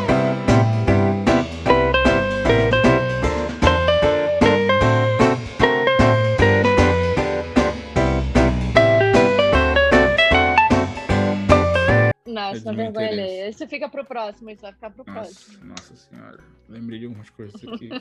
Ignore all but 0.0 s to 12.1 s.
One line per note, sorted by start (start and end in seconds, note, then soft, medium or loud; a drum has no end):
0.08 0.30 C3 medium
0.08 0.47 C3 medium
0.08 1.18 G3 medium
0.08 0.30 G3 medium
0.08 0.30 B3 medium
0.08 1.19 B3 medium
0.08 1.19 C4 medium
0.08 0.31 E4 medium
0.08 1.19 E4 medium
0.08 0.31 G4 medium
0.08 1.19 G4 medium
0.08 kick soft
0.08 ride medium
0.48 0.86 A2 loud
0.48 0.60 C3 medium
0.48 0.60 G3 medium
0.48 0.60 B3 medium
0.48 0.60 E4 medium
0.48 0.60 G4 medium
0.48 kick soft
0.48 snare medium
0.48 hi-hat pedal medium
0.48 ride medium
0.73 ride medium
0.87 1.26 G2 medium
0.87 1.09 C3 medium
0.87 1.09 G3 medium
0.87 1.09 B3 medium
0.87 1.09 E4 medium
0.87 1.09 G4 medium
0.87 kick soft
0.87 ride medium
1.26 1.65 E2 loud
1.26 1.38 C3 medium
1.26 1.38 G3 medium
1.26 1.39 B3 medium
1.26 1.39 E4 medium
1.26 1.39 G4 medium
1.26 kick soft
1.26 snare medium
1.26 hi-hat pedal medium
1.26 ride medium
1.51 ride soft
1.66 2.04 C2 medium
1.66 1.88 C3 medium
1.66 1.88 G3 medium
1.66 1.88 B3 medium
1.66 1.88 E4 medium
1.66 1.88 G4 medium
1.66 kick soft
1.66 ride medium
1.70 1.93 B4 medium
1.94 2.47 C5 medium
2.05 2.44 G1 medium
2.05 2.17 C3 medium
2.05 2.17 G3 medium
2.05 2.17 B3 medium
2.05 2.17 E4 medium
2.05 2.17 G4 medium
2.05 kick soft
2.05 snare medium
2.05 hi-hat pedal medium
2.05 ride medium
2.30 ride soft
2.45 2.83 A1 medium
2.45 2.67 C3 medium
2.45 2.67 G3 medium
2.45 2.67 B3 medium
2.45 2.67 E4 medium
2.45 2.67 G4 medium
2.45 kick soft
2.45 ride medium
2.49 2.72 A#4 medium
2.58 snare soft
2.71 3.22 C5 medium
2.71 snare medium
2.84 3.22 B1 medium
2.84 2.96 C3 medium
2.84 2.96 G3 medium
2.84 2.96 B3 medium
2.84 2.96 E4 medium
2.84 2.96 G4 medium
2.84 kick soft
2.84 snare medium
2.84 hi-hat pedal medium
2.84 ride medium
3.09 ride soft
3.22 3.62 D2 medium
3.22 3.45 D3 medium
3.22 3.45 F3 medium
3.22 3.45 A#3 medium
3.22 3.45 D4 medium
3.22 3.46 A4 medium
3.22 kick soft
3.22 ride medium
3.36 snare soft
3.49 snare soft
3.62 4.01 E2 medium
3.62 3.74 D3 medium
3.62 3.74 F3 medium
3.62 3.75 A#3 medium
3.62 3.74 D4 medium
3.62 3.75 A4 medium
3.62 kick soft
3.62 snare medium
3.62 hi-hat pedal medium
3.62 ride medium
3.67 3.90 C5 medium
3.87 4.38 D5 loud
3.87 ride medium
4.02 4.41 F2 medium
4.02 4.24 D3 medium
4.02 4.24 F3 medium
4.02 4.24 A#3 medium
4.02 4.25 D4 medium
4.02 4.25 A4 medium
4.02 kick soft
4.02 ride medium
4.41 4.80 G2 loud
4.41 4.53 D3 medium
4.41 4.53 F3 medium
4.41 4.53 A#3 medium
4.41 4.54 D4 medium
4.41 4.54 A4 medium
4.41 kick soft
4.41 snare medium
4.41 hi-hat pedal medium
4.41 ride medium
4.46 4.68 A#4 medium
4.69 5.18 C5 loud
4.80 5.19 A2 medium
4.80 5.03 D3 medium
4.80 5.03 A3 medium
4.80 5.03 C4 medium
4.80 5.03 F#4 medium
4.80 5.03 A4 medium
4.80 kick soft
4.80 ride medium
5.19 5.44 B2 medium
5.19 5.31 D3 medium
5.19 5.32 A3 medium
5.19 5.32 C4 medium
5.19 5.32 F#4 medium
5.19 5.32 A4 medium
5.19 kick soft
5.19 snare medium
5.19 hi-hat pedal medium
5.19 ride medium
5.45 muted upright bass stroke soft
5.45 ride soft
5.59 5.98 C3 medium
5.59 5.81 D3 medium
5.59 5.82 A3 medium
5.59 5.82 C4 medium
5.59 5.82 F#4 medium
5.59 5.82 A4 medium
5.59 kick soft
5.59 ride medium
5.63 5.86 A#4 medium
5.87 6.36 C5 loud
5.99 6.37 A2 medium
5.99 6.11 D3 medium
5.99 6.11 A3 medium
5.99 6.11 C4 medium
5.99 6.11 F#4 medium
5.99 6.12 A4 medium
5.99 kick soft
5.99 snare medium
5.99 hi-hat pedal medium
5.99 ride medium
6.24 ride soft
6.38 6.77 G2 medium
6.38 6.60 D3 medium
6.38 6.60 F3 medium
6.38 6.61 B3 medium
6.38 6.61 D4 medium
6.38 6.61 G4 medium
6.38 kick soft
6.38 ride medium
6.42 6.64 A#4 medium
6.64 7.14 B4 medium
6.64 snare medium
6.77 7.16 F2 loud
6.77 6.89 D3 medium
6.77 6.89 F3 medium
6.77 6.89 B3 medium
6.77 6.90 D4 medium
6.77 6.90 G4 medium
6.77 kick soft
6.77 snare medium
6.77 hi-hat pedal medium
6.77 ride medium
7.03 ride medium
7.17 7.55 E2 medium
7.17 7.38 D3 medium
7.17 7.39 F3 medium
7.17 7.39 B3 medium
7.17 7.39 D4 medium
7.17 7.39 G4 medium
7.17 kick soft
7.17 ride medium
7.56 7.95 D2 medium
7.56 7.68 D3 medium
7.56 7.68 F3 medium
7.56 7.68 B3 medium
7.56 7.68 D4 medium
7.56 7.68 G4 medium
7.56 kick soft
7.56 snare medium
7.56 hi-hat pedal medium
7.56 ride medium
7.96 8.34 C2 medium
7.96 8.17 C3 medium
7.96 8.18 G3 medium
7.96 8.18 B3 medium
7.96 8.18 E4 medium
7.96 8.18 G4 medium
7.96 kick soft
7.96 ride medium
8.35 8.73 B1 loud
8.35 8.46 C3 medium
8.35 8.47 G3 medium
8.35 8.47 B3 medium
8.35 8.47 E4 medium
8.35 8.47 G4 medium
8.35 kick soft
8.35 snare medium
8.35 hi-hat pedal medium
8.35 ride medium
8.61 ride medium
8.74 9.13 A1 medium
8.74 8.96 C3 medium
8.74 8.97 G3 medium
8.74 8.97 B3 medium
8.74 8.97 E4 medium
8.74 8.97 G4 medium
8.74 9.00 E5 medium
8.74 kick soft
8.74 ride medium
9.01 9.14 G4 medium
9.13 9.52 G1 loud
9.13 9.25 C3 medium
9.13 9.25 G3 medium
9.13 9.25 B3 medium
9.13 9.25 E4 medium
9.13 9.26 G4 medium
9.13 9.39 B4 medium
9.13 kick soft
9.13 snare medium
9.13 hi-hat pedal medium
9.13 ride medium
9.39 9.53 D5 loud
9.39 ride medium
9.52 9.91 D2 medium
9.52 9.74 D3 medium
9.52 9.74 A3 medium
9.52 9.75 C4 medium
9.52 9.75 F#4 medium
9.52 9.74 A4 medium
9.52 9.76 C5 medium
9.52 kick soft
9.52 ride medium
9.76 9.91 C#5 medium
9.91 10.15 C2 medium
9.91 10.03 D3 medium
9.91 10.03 A3 medium
9.91 10.03 C4 medium
9.91 10.04 F#4 medium
9.91 10.04 A4 medium
9.91 10.17 D5 medium
9.91 kick soft
9.91 snare medium
9.91 hi-hat pedal medium
9.91 ride medium
10.17 10.32 E5 medium
10.17 muted upright bass stroke soft
10.17 ride medium
10.31 10.69 E2 medium
10.31 10.52 D3 medium
10.31 10.53 A3 medium
10.31 10.53 C4 medium
10.31 10.53 F#4 medium
10.31 10.53 A4 medium
10.31 10.57 F#5 medium
10.31 kick soft
10.31 ride medium
10.58 10.66 A5 loud
10.70 10.94 F#2 loud
10.70 10.82 D3 medium
10.70 10.82 A3 medium
10.70 10.82 C4 medium
10.70 10.82 F#4 medium
10.70 10.82 A4 medium
10.70 kick soft
10.70 snare medium
10.70 hi-hat pedal medium
10.70 ride medium
10.94 muted upright bass stroke soft
10.94 ride medium
11.09 11.48 G2 medium
11.09 11.31 D3 medium
11.09 11.31 F3 medium
11.09 11.31 B3 medium
11.09 11.31 D4 medium
11.09 11.31 G4 medium
11.09 kick soft
11.09 ride medium
11.48 11.87 F2 loud
11.48 11.61 D3 medium
11.48 11.61 F3 medium
11.48 11.61 B3 medium
11.48 11.61 D4 medium
11.48 11.61 G4 medium
11.48 11.75 D5 medium
11.48 kick soft
11.48 snare medium
11.48 hi-hat pedal medium
11.48 ride medium
11.74 11.91 C5 medium
11.74 ride medium
11.88 12.12 A2 medium
11.88 12.10 D3 medium
11.88 12.10 F3 medium
11.88 12.10 B3 medium
11.88 12.10 D4 medium
11.88 12.10 G4 medium
11.88 12.12 D5 medium
11.88 kick soft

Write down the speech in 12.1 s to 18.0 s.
Não, É isso não é vergonha alheia. Isso fica pro próximo, isso vai ficar pro próximo. Nossa, nossa senhora. Lembrei de algumas coisas aqui